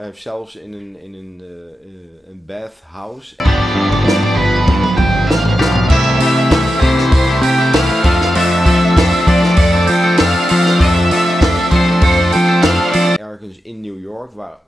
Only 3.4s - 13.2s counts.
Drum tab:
CC |----------------|x---------------|----------------|----------------|
HH |----------------|--o-o-o-o-o-o-o-|o-o-o-o-o-o-o-o-|o-o-o-o-o-o-o-o-|
SD |----o-------o-o-|----o--o----o--o|----o--o----o--o|----o-------o---|
T2 |--------ooo-----|----------------|----------------|----------------|
FT |o--o-o--o-o--o-o|----------------|----------------|----------------|
BD |o-------o-o-----|o---o-o-o-----o-|--o-o-o-o-------|o---o-o-o-------|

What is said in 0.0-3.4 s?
heeft zelfs in een, in een, eh, eh, een bathhouse